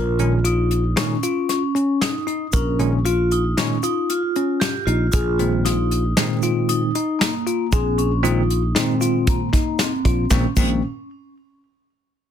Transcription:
Already playing: A#1 F4 A#4
0.19 A#2 D#3 G#3 C#4, closed hi-hat
0.45 D#4 F4, closed hi-hat
0.71 closed hi-hat
0.96 A#2 D#3 G#3 C#4 D#4, snare, closed hi-hat
1.23 F4, closed hi-hat, shaker
1.49 C#4, snare, closed hi-hat
1.75 C#4, closed hi-hat
2.01 D#4, snare, closed hi-hat
2.27 D#4, closed hi-hat
2.53 A#1 C#4 A#4, kick, closed hi-hat, shaker
2.79 A#2 D#3 G#3 C#4, closed hi-hat
3.05 F4, closed hi-hat
3.31 D#4, closed hi-hat
3.57 A#2 D#3 G#3 C#4 D#4, snare, closed hi-hat
3.83 D#4 F4, closed hi-hat, shaker
4.10 F4, closed hi-hat
4.36 C#4, closed hi-hat
4.60 G4, snare, closed hi-hat
4.86 A#1 D#4 F4, closed hi-hat
5.12 A#1 F4 G#4, kick, closed hi-hat, shaker
5.39 A#2 D#3 G#3 C4, closed hi-hat
5.65 D#4 F4, snare, closed hi-hat
5.91 closed hi-hat
6.17 A#2 D#3 G#3 C4 D#4, snare, closed hi-hat
6.42 F4, closed hi-hat, shaker
6.69 D#4, closed hi-hat
6.95 D#4, closed hi-hat
7.19 A#3, snare, closed hi-hat
7.47 F4, closed hi-hat
7.72 A#1 C4 G#4, kick, closed hi-hat, shaker
7.98 C#4, closed hi-hat
8.23 A#2 D#3 G#3 C4 D#4 F4, closed hi-hat, shaker
8.50 closed hi-hat
8.75 A#2 D#3 G#3 C4 D#4, snare, closed hi-hat
9.01 F4, closed hi-hat, shaker
9.27 A#3, kick, closed hi-hat
9.53 D#4, kick, snare, closed hi-hat
9.79 C4, snare, closed hi-hat, shaker
10.05 A#1 F4, kick, closed hi-hat
10.30 A#1 A#2 D#3 G#3 A#3 C4 C#4, kick, snare, shaker
10.56 A#1 A#2 D#3 G#3 A#3 C4 C#4, kick, crash, shaker

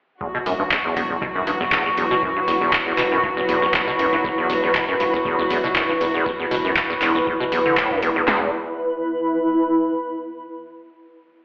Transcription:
0.21 E2 F#3 E4 F#4, kick
0.35 B2
0.41 B4
0.46 E1 F#2, open hi-hat
0.60 G2
0.64 B5
0.71 E2, kick, clap
0.85 E2
0.97 E1 E2, open hi-hat
1.10 E2, kick
1.22 B2, kick
1.35 E1 F#2
1.47 E1 G2, open hi-hat
1.61 E2
1.72 E2, kick, clap
1.86 E2
1.97 E1 E2, open hi-hat
2.11 B2
2.23 F#2, kick
2.36 G2
2.48 E1 E2, open hi-hat
2.61 E2
2.73 E2, kick, clap
2.87 E2
2.98 E1 B2, clap, open hi-hat
3.12 F#2
3.23 G2, kick
3.37 E1 E2
3.49 E1 E2, open hi-hat
3.62 E2
3.74 E2, kick, clap
3.87 B2, kick
3.99 E1 F#2, open hi-hat
4.13 G2
4.24 E2, kick
4.38 E2
4.50 E1 E2, open hi-hat
4.63 E2
4.75 B2, kick, clap
4.88 F#2
5.00 E1 G2, open hi-hat
5.14 E2, kick
5.25 E2, kick
5.39 E1 E2
5.50 E1 E2, open hi-hat
5.64 B2
5.76 F#2, kick, clap
5.89 G2
6.01 E1 E2, open hi-hat
6.14 E2
6.26 E2, kick
6.40 E2
6.51 E1 B2, open hi-hat
6.65 F#2
6.76 G2, kick, clap
6.90 E2
7.02 E1 E2, clap, open hi-hat
7.15 E2
7.27 E2, kick
7.40 D1 B2
7.52 D1 E2, open hi-hat
7.66 D3
7.77 A2, kick, clap
7.91 F#2, kick
8.02 E1 E2, open hi-hat
8.16 E2
8.28 E1 E2 E4, snare, clap
8.36 B4
8.44 B5

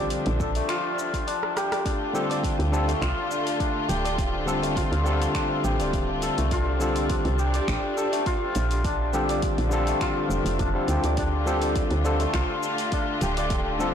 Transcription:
Already playing: A#1 D3 F3 G3 A3 C4 D4 F4 G4 A4 D5
0.10 open hi-hat, shaker
0.26 A#1, open hi-hat
0.40 A4, kick, shaker
0.55 A3, open hi-hat, shaker
0.69 F4, finger snap, open hi-hat, shaker
0.99 shaker
1.14 kick, open hi-hat, shaker
1.27 D4, open hi-hat, shaker
1.43 cross-stick
1.57 G4, cross-stick, open hi-hat, shaker
1.72 D5, cross-stick, open hi-hat, shaker
1.85 D3 A3 D4 F4, kick, open hi-hat, shaker
2.13 D3 G3 C4 F4 G4 A4, shaker
2.30 D5, open hi-hat, shaker
2.44 kick, open hi-hat, shaker
2.59 D2, open hi-hat
2.72 D3 G3 C4 F4 A4, shaker
2.87 A3, open hi-hat, shaker
3.01 C2 F4, finger snap, kick, open hi-hat, shaker
3.31 shaker
3.47 open hi-hat, shaker
3.60 D4, kick, open hi-hat, shaker
3.88 D1 G4, open hi-hat, shaker
4.04 D5, open hi-hat, shaker
4.17 C4, kick, open hi-hat, shaker
4.46 D3 G3 C4 F4 A4, shaker
4.62 A3, open hi-hat, shaker
4.76 F4, kick, open hi-hat, shaker
4.92 D2, open hi-hat
5.03 D3 G3 C4 F4, shaker
5.07 A4
5.22 open hi-hat, shaker
5.35 D4, finger snap, kick, open hi-hat, shaker
5.64 A1 G4, shaker
5.80 D1 D5, open hi-hat, shaker
5.93 kick, open hi-hat, shaker
6.22 A4, open hi-hat, shaker
6.38 C2 A3, open hi-hat, shaker
6.51 G3 D4 F4, kick, open hi-hat, shaker
6.80 D3 G3 C4 F4 A4, shaker
6.96 open hi-hat, shaker
7.10 D4, kick, open hi-hat, shaker
7.25 C2, open hi-hat
7.39 G4, shaker
7.54 D5, open hi-hat, shaker
7.68 A1, finger snap, kick, open hi-hat, shaker
7.97 A4, shaker
8.12 A3, open hi-hat, shaker
8.26 F4, kick, open hi-hat, shaker
8.55 A#1, open hi-hat, shaker
8.71 open hi-hat, shaker
8.84 F3 D4, kick, open hi-hat, shaker
9.13 D3 G3 C4 F4 G4 A4, shaker
9.29 D5, open hi-hat, shaker
9.42 kick, open hi-hat, shaker
9.58 A#1, open hi-hat
9.69 D3 G3 C4 F4 A4, shaker
9.87 A3, open hi-hat, shaker
10.01 F4, finger snap, kick, open hi-hat, shaker
10.29 F1, shaker
10.45 F1, open hi-hat, shaker
10.59 F1 D4, kick, open hi-hat, shaker
10.73 D3 G3 C4 F4 A4
10.88 D2 G4, open hi-hat, shaker
11.04 D2 D5, open hi-hat, shaker
11.17 D3 A3 D4 F4, kick, open hi-hat, shaker
11.45 D3 G3 C4 F4 G4 A4, shaker
11.62 D5, open hi-hat, shaker
11.76 kick, open hi-hat, shaker
11.91 D2, open hi-hat
12.04 D3 G3 C4 F4 A4, shaker
12.20 A3, open hi-hat, shaker
12.34 C2 F4, finger snap, kick, open hi-hat, shaker
12.63 shaker
12.78 open hi-hat, shaker
12.92 D4, kick, open hi-hat, shaker
13.21 D1 G4, open hi-hat, shaker
13.37 D5, open hi-hat, shaker
13.50 kick, open hi-hat, shaker
13.79 D3 G3 C4 F4 A4, shaker

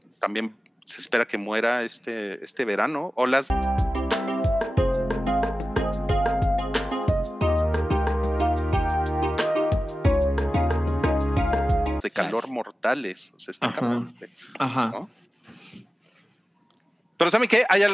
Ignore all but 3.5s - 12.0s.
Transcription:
Already playing: C2 G3 C4 E4 G4 G5
3.62 shaker
3.78 kick, closed hi-hat, shaker
3.95 C4 E4 G4, shaker
4.11 E5, cross-stick, clap, shaker
4.28 C4 E4 G4, shaker
4.44 kick, closed hi-hat, shaker
4.61 cross-stick, shaker
4.77 F1 G#3 C4 F4 G#4 C5, kick, shaker
4.94 shaker
5.10 cross-stick, closed hi-hat, shaker
5.26 G#1 C4 F4 G#4 F5, high bongo, shaker
5.43 cross-stick, shaker
5.60 high bongo, shaker
5.76 G1 C4 F4 G#4 D#5, cross-stick, closed hi-hat, shaker
5.93 shaker
6.09 C4 F4 G#4 F5, kick, shaker
6.26 cross-stick, shaker
6.42 kick, closed hi-hat, shaker
6.58 C4 F4 G#4, shaker
6.75 cross-stick, clap, shaker
6.91 C4 F4 G#4, shaker
7.08 F1 D#5, kick, closed hi-hat, high bongo, low bongo, shaker
7.25 shaker
7.41 D#2 D#3 D#4 F4 G4 A#4 D#5, shaker
7.58 shaker
7.74 cross-stick, closed hi-hat, shaker
7.90 C#2 D#4 F4 G4 G5, high bongo, shaker
8.07 cross-stick, shaker
8.24 high bongo, shaker
8.40 D#2 D#4 F4 G4 F5, closed hi-hat, shaker
8.57 shaker
8.73 D#4 F4 G4 G5, kick, shaker
8.89 shaker
9.06 closed hi-hat, shaker
9.22 D#4 F4 G4, shaker
9.39 D#5, cross-stick, clap, shaker
9.55 D#4 F4 G4, shaker
9.72 kick, closed hi-hat, high bongo, low bongo, shaker
9.88 shaker
10.05 C#2 C#3 C#4 D#4 F4 G#4 C#5, kick, shaker
10.21 shaker
10.38 cross-stick, closed hi-hat, shaker
10.54 D#2 C#4 D#4 F4 F5, high bongo, shaker
10.71 cross-stick, shaker
10.87 high bongo, shaker
11.04 C#2 C#4 D#4 F4 D#5, cross-stick, closed hi-hat, shaker
11.20 shaker
11.36 C#4 D#4 F4 F5, kick, shaker
11.53 cross-stick, shaker
11.69 kick, closed hi-hat, shaker
11.86 C#4 D#4 F4, shaker

